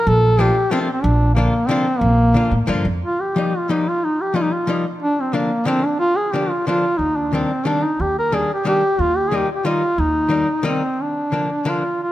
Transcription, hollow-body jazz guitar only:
0.39 F3 A3 A#3 D4 F4
0.71 F3 A3 A#3 D4 F4
1.36 D3 F3 A#3 D4 F4
1.69 D3 F3 A#3 D4 F4
2.34 D3 F3 A#3 D4 F4
2.67 D3 F3 A#3 D4 F4
3.36 F3 G3 A#3 D#4
3.69 F3 G3 A#3 D#4
4.34 F3 G3 A#3 D#4
4.67 F3 G3 A#3 D#4
5.33 D3 F3 A#3 D4
5.65 D3 F3 A#3 D4
6.33 D3 F3 A#3 D4
6.67 D3 F3 A#3 D4
7.33 D#3 G3 A#3 D4
7.65 D#3 G3 A#3 D4
8.32 D#3 G3 A#3 D4
8.65 D#3 G3 A#3 D4
9.31 D#3 G3 A#3 D#4
9.65 D#3 G3 A#3 D#4
10.29 D#3 G3 A#3 D#4
10.63 D#3 G3 A#3 D#4
11.32 D3 F3 A#3 D4
11.65 D3 F3 A#3 D4

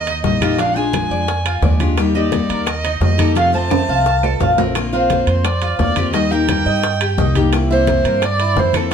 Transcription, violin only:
Already playing: D#5
0.25 D#5
0.59 F5
0.77 G#5
2.16 D5
2.68 D#5
3.03 D#5
3.37 F5
3.55 A5
4.93 C5
5.45 D5
5.78 D5
6.13 D#5
6.31 G5
7.72 C5
8.24 D5
8.59 C5
8.76 A4

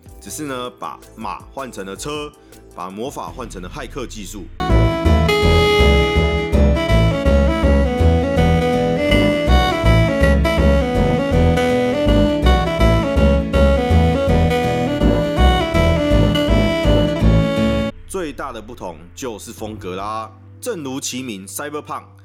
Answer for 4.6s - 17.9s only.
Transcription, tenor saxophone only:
Already playing: F#4
4.69 E4
5.05 E4
5.28 G#4
6.75 E4
6.88 E4
7.12 C#4
7.25 C#4
7.48 E4
7.64 C#4
7.85 B3
8.23 C#4
8.37 B3
8.61 B3
8.97 D4
9.11 D4
9.48 F#4
9.71 E4
9.85 E4
10.09 C#4
10.23 C#4
10.45 E4
10.59 C#4
10.81 B3
11.19 C#4
11.32 B3
11.56 B3
11.93 D4
12.07 D4
12.46 F#4
12.66 E4
12.80 E4
13.04 C#4
13.17 C#4
13.53 C#4
13.77 B3
14.15 C#4
14.29 B3
14.50 B3
14.87 D4
15.00 D4
15.37 F#4
15.60 E4
15.74 E4
15.97 D4
16.35 D4
16.49 E4
16.85 D4
17.08 D4
17.16 E4
17.22 C#4

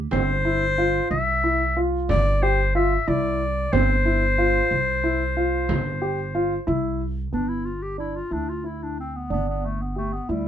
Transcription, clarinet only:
0.12 C5
1.11 E5
2.10 D5
2.43 C5
2.75 E5
3.08 D5
3.72 C5
7.33 D4
7.48 E4
7.65 F4
7.82 G4
7.99 E4
8.16 F4
8.33 D4
8.49 F4
8.66 E4
8.83 D4
9.00 C4
9.16 B3
9.32 B3
9.49 B3
9.65 A3
9.82 B3
9.97 A3
10.13 B3
10.30 G3

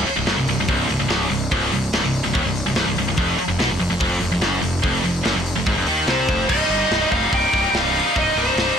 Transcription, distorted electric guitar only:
0.07 muted distorted electric guitar stroke
0.17 C2
0.27 F#2
0.37 C2
0.49 C2
0.60 C2
0.69 C2
0.90 C2
1.00 C2
1.09 C#2
1.30 C2
1.52 C2
1.73 C2
1.94 C#2
2.04 C2
2.24 C2
2.34 D#2
2.45 C2
2.66 C2
2.76 C2
2.88 C2
2.98 C2
3.08 C2
3.18 F2
3.38 muted distorted electric guitar stroke
3.48 F2
3.59 B2
3.69 F2
3.80 F2
3.90 F2
4.00 F2
4.20 F2
4.32 F2
4.42 F#2
4.61 F2
4.83 F2
5.04 F2
5.24 F#2
5.37 F2
5.56 F2
5.67 G#2
5.77 F2
5.88 D#3
6.08 C3
6.28 F2
6.48 G3 D#4
6.56 G3 D#4
6.63 G3 D#4
6.71 G3 D#4
6.78 G3 D#4
6.85 G3 D#4
6.93 G3 D#4
7.02 G3 D#4
7.09 G3 D#4
7.16 G3 D#4
7.24 G3 D#4
7.30 G3 D#4
7.38 G3 D#4
7.46 G3 D#4
7.53 G3 D#4
7.61 G3 D#4
7.70 G3 D#4
7.77 G3 D#4
7.83 G3 D#4
7.90 G3 D#4
7.99 G3 D#4
8.06 G3 D#4
8.15 G3 D#4
8.23 G3 D#4
8.30 G3 D#4
8.38 G3 D#4
8.46 G3 D#4
8.52 G3 D#4
8.61 G3 D#4
8.68 G3 D#4
8.76 G3

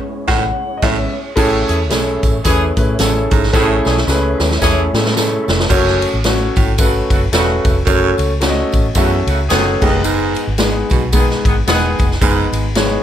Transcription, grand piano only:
Already playing: G#3 B3 C#4
0.28 F#5
0.77 D#5
0.83 G#3 B3 C#4 E5
1.36 A3 C#4 E4 G#4 A4
1.90 A3 C#4 E4 G#4 A4
2.45 A3 C#4 E4 G#4 B4
2.76 A3 C#4 E4 G#4 B4
2.98 A3 C#4 E4 G#4 A4
3.53 A3 C4 E4 G#4 A4
3.60 C#4
4.08 A3 C#4 E4 G#4 B4
4.61 A3 C#4 E4 G#4 A4
4.94 A3 C#4 E4 G#4 A4
5.16 A3 C#4 E4 G#4 A4
5.69 A3 C#4 F#4 A4 C#5
6.24 A3 C#4 F#4 A4 C#5
6.78 A3 C#4 F#4 A4 B4
7.32 A3 C#4 F#4 A4 B4
7.87 A3 C#4 F#4 A4 C#5
8.40 A3 C#4 F#4 A4 D5
8.49 D#5
8.96 A3 C#4 F#4 A4 E5
9.50 A3 C#4 F#4 A4 C#5
9.82 G#3 B3 D#4 G#4 A4
9.90 B4
10.58 G#3 B3 D#4 G#4 B4
11.13 G#3 B3 D#4 G#4 B4
11.67 G#3 B3 D#4 G#4 B4
12.22 G#3 B3 D#4 G#4 B4
12.76 G#3 B3 D#4 G#4 C#5

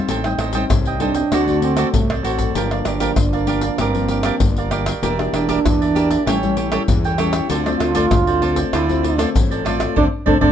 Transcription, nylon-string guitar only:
Already playing: G3 C4 D#4
0.08 A2
0.24 G3 C4 D#4
0.53 G3 C4 D#4
0.69 A2
1.00 G3 C4 D#4
1.31 D3 A3 C4 F#4
1.47 A3 C4 F#4
1.75 A3 C4 F#4
1.92 A2
2.23 A3 C4 F#4
2.55 G2 F3 A#3 D4
2.71 F3 A#3 D4
3.00 F3 A#3 D4
3.17 D3
3.46 F3 A#3 D4
3.78 G2
3.94 F3 A#3 D4
4.24 F3 A#3 D4
4.42 D3
4.71 F3 A#3 D4
5.03 E3 A#3 D4 G4
5.18 A#3 D4 G4
5.47 A#3 D4 G4
5.64 E3
5.95 A#3 D4 G4
6.27 A2 G3 C#4 E4
6.43 G3 C#4 E4
6.72 G3 C#4 E4
6.88 E3
7.18 G3 C#4 E4
7.50 D3 A3 C4 F4
7.66 A3 C4 F4
7.95 A3 C4 F4
8.12 A2
8.41 A3 C4 F4
8.74 D3
8.88 A3 C4 F4
9.17 A3 C4 F4
9.36 A2
9.66 A3 C4 F4
9.97 A3 C4 D4
10.26 A3 C4 D4
10.41 A3 C4 D4

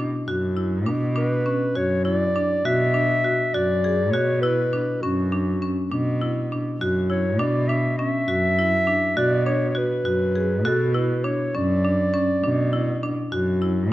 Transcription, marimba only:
Already playing: D4
0.28 F#4
0.56 E4
0.86 D4
1.16 D4
1.46 C#4
1.75 F#4
2.05 E4
2.36 D4
2.65 F#4
2.94 D4
3.24 F#4
3.54 F#4
3.84 G#4
4.14 F#4
4.43 E4
4.73 D4
5.03 C#4
5.32 D4
5.62 C#4
5.92 D4
6.21 E4
6.52 D4
6.81 F#4
7.10 E4
7.40 D4
7.69 D4
7.99 C#4
8.28 F#4
8.59 E4
8.87 D4
9.17 F#4
9.46 D4
9.75 F#4
10.05 F#4
10.36 G#4
10.65 F#4
10.94 E4
11.24 D4
11.55 C#4
11.85 D4
12.14 C#4
12.44 D4
12.73 E4
13.03 D4
13.32 F#4
13.62 E4

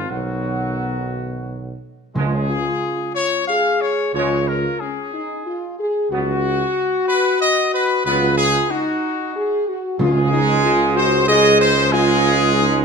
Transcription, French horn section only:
0.11 D#3 B3
2.15 C#4
2.48 F4
3.48 G#4
4.15 F4
4.80 C#4
5.12 D#4
5.45 F4
5.78 G#4
6.11 F#4
8.06 F4
8.70 D#4
9.35 G#4
9.67 F#4
9.99 F4
10.31 D#4
10.63 F4
10.95 F#4
11.27 G#4
11.92 F4
12.56 D#4

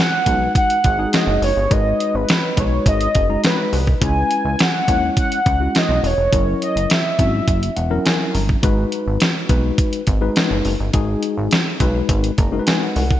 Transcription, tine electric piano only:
0.26 G#3 D#4 F#4 B4
0.98 G#3 D#4 F#4 G#4
1.70 G#3 D#4 F#4 B4
2.57 G#3 D#4 F#4 B4
3.29 G#3 D#4 F#4 A#5
4.01 G#3 C#4 E4 B4
4.88 G#3 C#4 E4 C#5
5.60 G#3 C#4 E4 F#4
6.32 F#3 C#4 E4 A#4
7.19 F#3 C#4 E4 F#4
7.76 F#5
7.90 F#3 C#4 E4 A#4
8.05 G#5
8.34 A#5
8.63 G#3 D#4 F#4 B4
9.49 G#3 D#4 F#4 B4
10.21 G#3 D#4 F#4 B4
10.93 G#3 D#4 F#4 G#4
11.80 G#3 D#4 F#4 B4
12.38 A#5
12.52 G#3 D#4 F#4 A#4
12.59 B4
12.67 G#5
12.82 F#5
12.96 F#5

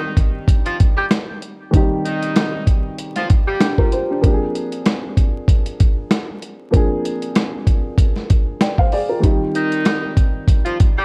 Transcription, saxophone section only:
Already playing: D#3 D#4
0.65 F3 F4
0.97 G3 G4
2.04 D#3 D#4
3.16 F3 F4
3.47 G3 G4
9.55 D#3 D#4
10.65 F3 F4
10.97 G3 G4

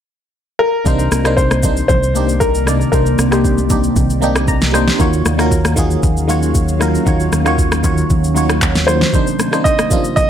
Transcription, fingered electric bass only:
0.86 C2
1.12 C2
1.89 C2
2.93 C2
3.19 C2
3.96 C2
5.00 D#2
5.26 D#2
6.03 D#2
7.07 D#2
7.33 D#2
8.10 D#2

